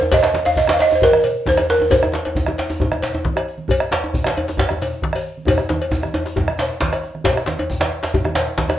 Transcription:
Already playing: C5
0.01 high conga, djembe tone, shekere
0.11 D#5, bombo low, cowbell, djembe slap, low conga, djembe bass, shekere
0.23 bombo rim, djembe slap, djembe tone
0.34 bombo rim, djembe slap, high conga
0.45 F5, cowbell, djembe tone
0.56 D#5, bombo low, djembe slap, shekere
0.67 bombo rim, djembe slap, high conga, djembe tone
0.73 F5
0.79 D#5, cowbell, djembe slap, shekere
0.90 djembe slap, djembe tone, shekere
0.95 C5
1.01 A#4, bombo rim, bombo low, djembe slap, low conga, djembe bass
1.12 bombo rim, high conga
1.24 cowbell, shekere
1.46 C5, bombo low, djembe slap, high conga, djembe tone
1.57 bombo rim, cowbell, djembe tone, shekere
1.69 A#4, djembe slap, shekere
1.79 high conga, djembe tone
1.90 C5, bombo low, cowbell, djembe tone, low conga, djembe bass, shekere
2.02 bombo rim, djembe tone
2.12 bombo rim, djembe slap, high conga
2.15 djembe slap
2.25 cowbell, djembe tone
2.35 bombo low, djembe tone, shekere
2.46 bombo rim, djembe slap, high conga, djembe tone
2.58 cowbell, djembe slap, shekere
2.69 djembe slap, djembe tone, shekere
2.80 bombo rim, bombo low, djembe tone, low conga, djembe bass
2.92 bombo rim, high conga, djembe tone
3.02 cowbell, djembe slap, shekere
3.15 djembe tone
3.24 bombo low, djembe slap, high conga
3.36 bombo rim, cowbell, djembe tone
3.48 shekere
3.58 high conga
3.68 bombo low, cowbell, low conga, djembe bass, shekere
3.80 bombo rim, djembe tone
3.91 bombo rim, djembe slap, high conga
4.04 djembe tone
4.14 bombo low, djembe tone, shekere
4.24 bombo rim, djembe slap, high conga, djembe tone
4.36 cowbell, djembe tone, shekere
4.48 djembe slap, djembe tone, shekere
4.57 bombo rim, bombo low, djembe slap, low conga, djembe bass
4.69 bombo rim, djembe tone, high conga
4.82 cowbell, djembe tone, shekere
5.02 bombo low, djembe slap, high conga
5.13 bombo rim, cowbell, djembe tone, shekere
5.26 shekere
5.37 high conga
5.46 bombo rim, bombo low, cowbell, high conga, djembe tone, djembe bass, low conga, shekere
5.58 bombo rim, djembe tone, high conga, shekere
5.69 djembe slap, djembe tone, high conga, shekere
5.81 cowbell, shekere
5.91 bombo low, djembe tone, shekere
6.03 bombo rim, djembe tone, high conga, shekere
6.14 cowbell, djembe tone
6.25 bombo rim, djembe slap, shekere
6.36 bombo low, djembe tone, djembe bass, low conga
6.48 bombo rim, high conga, shekere
6.58 cowbell, djembe slap, high conga, shekere
6.81 bombo low, djembe slap, high conga, shekere
6.92 bombo rim, cowbell, djembe tone, shekere
7.03 bombo rim, djembe slap, high conga, shekere
7.15 bombo rim, high conga
7.24 bombo low, cowbell, djembe slap, djembe bass, low conga, shekere
7.36 bombo rim, djembe tone
7.46 bombo rim, djembe slap, high conga
7.59 cowbell, djembe tone
7.70 bombo low, djembe tone, shekere
7.80 bombo rim, djembe slap, djembe tone, high conga
7.92 shekere
8.03 djembe slap, shekere
8.14 bombo rim, bombo low, djembe tone, low conga, djembe bass
8.24 bombo rim, djembe tone, high conga
8.35 cowbell, djembe slap, shekere
8.58 bombo low, djembe slap, high conga
8.69 bombo rim, cowbell, djembe tone, shekere

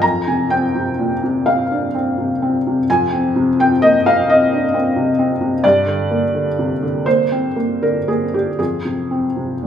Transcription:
0.02 F2 A#5
0.27 C3 G#5
0.50 C4 G5
0.75 C3
0.99 A#2
1.24 C3
1.46 C4 F5
1.71 D4
1.95 C4
2.18 C3
2.42 C4
2.67 C3
2.90 F2 G#5
3.13 C4
3.36 C3
3.60 C4 G5
3.82 A#3 D#5
4.06 C3 F5
4.29 C4 D#5
4.53 D4
4.74 C4
4.96 C3
5.19 C4
5.41 C3
5.64 G2 D5
5.86 D3
6.11 A#3
6.35 D3
6.59 C3
6.82 D3
7.06 A#3 C5
7.32 C4
7.56 A#3
7.82 D3 A#4
8.08 A#3 G#4
8.34 D3 G4
8.59 F2 G#4
8.85 C3
9.11 C4
9.36 C3
9.63 A#2

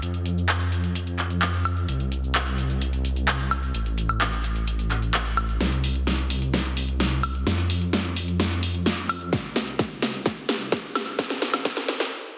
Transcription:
0.02 F2, closed hi-hat, shaker
0.14 closed hi-hat
0.26 closed hi-hat, shaker
0.38 shaker
0.49 clap, closed hi-hat, shaker
0.60 closed hi-hat
0.72 closed hi-hat, shaker
0.84 closed hi-hat, shaker
0.95 closed hi-hat, shaker
1.07 closed hi-hat
1.19 clap, closed hi-hat, shaker
1.30 closed hi-hat, shaker
1.42 clap, closed hi-hat, shaker
1.54 closed hi-hat
1.65 closed hi-hat, high woodblock, shaker
1.77 closed hi-hat, shaker
1.88 C2, closed hi-hat, shaker
2.00 closed hi-hat
2.12 closed hi-hat, shaker
2.24 shaker
2.35 clap, closed hi-hat, shaker
2.47 closed hi-hat
2.58 closed hi-hat, shaker
2.70 closed hi-hat, shaker
2.81 closed hi-hat, shaker
2.93 closed hi-hat
3.05 closed hi-hat, shaker
3.16 closed hi-hat, shaker
3.28 clap, closed hi-hat, shaker
3.40 closed hi-hat
3.51 closed hi-hat, high woodblock, shaker
3.63 closed hi-hat, shaker
3.74 A1, closed hi-hat, shaker
3.86 closed hi-hat
3.98 closed hi-hat, shaker
4.09 high woodblock, shaker
4.21 clap, closed hi-hat, shaker
4.33 closed hi-hat, shaker
4.44 closed hi-hat, shaker
4.56 closed hi-hat, shaker
4.67 closed hi-hat, shaker
4.79 closed hi-hat, shaker
4.91 clap, closed hi-hat, shaker
5.02 closed hi-hat, shaker
5.14 clap, closed hi-hat, shaker
5.26 closed hi-hat
5.37 closed hi-hat, high woodblock, shaker
5.49 closed hi-hat, shaker
5.61 C2, snare, closed hi-hat
5.72 closed hi-hat
5.84 open hi-hat
5.95 closed hi-hat
6.07 snare, closed hi-hat
6.19 closed hi-hat
6.30 open hi-hat
6.42 closed hi-hat
6.54 snare, closed hi-hat
6.65 closed hi-hat
6.77 open hi-hat
6.89 closed hi-hat
7.00 snare, closed hi-hat
7.12 closed hi-hat
7.23 open hi-hat, high woodblock
7.35 closed hi-hat
7.47 F2, snare, closed hi-hat
7.58 closed hi-hat
7.70 open hi-hat
7.82 closed hi-hat
7.93 snare, closed hi-hat
8.05 closed hi-hat
8.16 open hi-hat
8.28 closed hi-hat
8.40 snare, closed hi-hat
8.51 closed hi-hat
8.63 open hi-hat
8.75 closed hi-hat
8.86 snare, closed hi-hat
8.98 closed hi-hat
9.09 open hi-hat, high woodblock
9.21 closed hi-hat
9.33 C2, kick, snare, closed hi-hat
9.44 closed hi-hat
9.56 snare, open hi-hat
9.68 closed hi-hat
9.79 kick, snare, closed hi-hat
9.91 closed hi-hat
10.02 snare, open hi-hat
10.14 closed hi-hat
10.26 kick, snare, closed hi-hat
10.37 closed hi-hat
10.49 snare, open hi-hat
10.61 closed hi-hat
10.72 kick, snare, closed hi-hat
10.84 closed hi-hat
10.95 snare, open hi-hat, high woodblock
11.07 closed hi-hat
11.19 A1, kick, snare, closed hi-hat
11.30 snare, closed hi-hat
11.42 snare, open hi-hat
11.54 snare, closed hi-hat, high woodblock
11.65 kick, snare, closed hi-hat
11.77 snare, closed hi-hat
11.88 snare, open hi-hat
12.00 snare, closed hi-hat

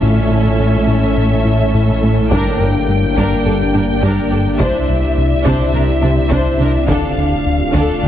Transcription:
Already playing: A3 A4
0.01 A1 A2 A3 C#4 E4 C#5 E5
0.30 A2
0.59 A2
0.87 A2
1.17 A2
1.45 A2
1.74 A2
2.03 A2
2.31 G1 G2 A#3 D4 G4 A#4 D5 G5, taiko
2.60 G2
2.88 G2
3.17 G2 D4 A#4, taiko
3.45 G2 D4 A4
3.74 G2 D4 A#4
4.02 G2 D4 A#4, taiko
4.31 G2 D4 A4
4.59 C2 C3 C4 D4 E4 C5 E5, taiko
4.88 C2
5.17 C2
5.45 C2 C3 D4 C5, taiko
5.73 C2 C3 D4 A#4
6.02 C2 C3 D4 C5
6.30 C2 C3 D4 C5, taiko
6.59 C2 C3 D4 A#4
6.87 D1 D2 D3 A3 D4 F4 A4 D5 F5, taiko
7.17 D2
7.45 D2
7.73 D2 D3 D4 A4, taiko
8.02 D2 D3 D4 G4

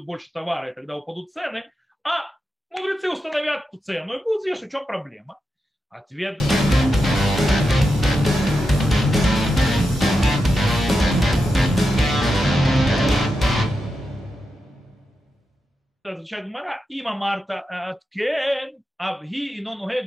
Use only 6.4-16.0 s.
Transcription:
6.49 D1 D2, snare, open hi-hat
6.60 D1 D2
6.71 C2 C3, kick, open hi-hat
6.83 muted distorted electric guitar stroke, muted fingered electric bass stroke
6.93 D1 D2, kick, open hi-hat
7.04 F1 F2
7.15 G1 G2, open hi-hat
7.37 D1 D2, snare, open hi-hat
7.48 D1 D2, kick
7.59 D1 D2, open hi-hat
7.70 C2 C3, kick
7.81 D1 D2, kick, open hi-hat
8.03 D1 D2, kick, open hi-hat
8.14 D1 D2
8.25 D1 D2, snare, open hi-hat
8.47 D1 D2, open hi-hat
8.69 D1 D2, kick, open hi-hat
8.80 D1 D2
8.91 G#1 G#2, kick, open hi-hat
9.01 D1 D2
9.13 D1 D2, snare, open hi-hat
9.24 A1 A2, kick
9.36 open hi-hat
9.46 D1 D2
9.57 F1 F2, kick, open hi-hat
9.68 A#1 A#2
9.78 F1 F2, open hi-hat
10.01 F1 F2, snare, open hi-hat
10.12 F1 F2
10.23 D2 D3, kick, open hi-hat
10.34 muted fingered electric bass stroke, muted distorted electric guitar stroke
10.45 F1 F2, kick, open hi-hat
10.55 G1 G2
10.66 A#1 A#2, open hi-hat
10.89 F1 F2, snare, open hi-hat
11.00 F1 F2, kick
11.11 F1 F2, open hi-hat
11.22 D1 D2, kick
11.33 F1 F2, kick, open hi-hat
11.55 F1 F2, kick, open hi-hat
11.66 F1 F2
11.77 F1 F2, snare, open hi-hat
11.99 D2 D3, kick, open hi-hat
12.21 A#1 A#2, snare
12.31 G1 G2, snare
12.43 F1 F2, high tom
12.55 high tom
12.64 C2 C3, mid tom
12.76 mid tom
12.86 G1 G2, floor tom
12.97 C2 C3, floor tom
13.08 D1 D2 A2 D3, kick, snare
13.41 D1 D2 A2 D3, kick, crash

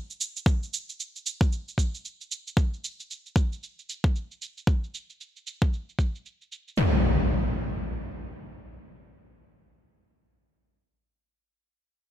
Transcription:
0.10 cabasa
0.21 cabasa
0.36 cabasa
0.46 kick, cabasa
0.63 cabasa
0.74 cabasa
0.89 cabasa
1.00 cabasa
1.16 cabasa
1.26 cabasa
1.41 kick, cabasa
1.52 cabasa
1.68 cabasa
1.78 kick, cabasa
1.94 cabasa
2.05 cabasa
2.21 cabasa
2.32 cabasa
2.47 cabasa
2.57 kick, cabasa
2.74 cabasa
2.84 cabasa
3.00 cabasa
3.11 cabasa
3.26 cabasa
3.36 kick, cabasa
3.52 cabasa
3.63 cabasa
3.79 cabasa
3.89 cabasa
4.04 kick, cabasa
4.16 cabasa
4.31 cabasa
4.42 cabasa
4.57 cabasa
4.67 kick, cabasa
4.84 cabasa
4.94 cabasa
5.10 cabasa
5.21 cabasa
5.36 cabasa
5.47 cabasa
5.62 kick, cabasa
5.73 cabasa
5.89 cabasa
5.99 kick, cabasa
6.15 cabasa
6.26 cabasa
6.41 cabasa
6.52 cabasa
6.68 cabasa
6.77 impact

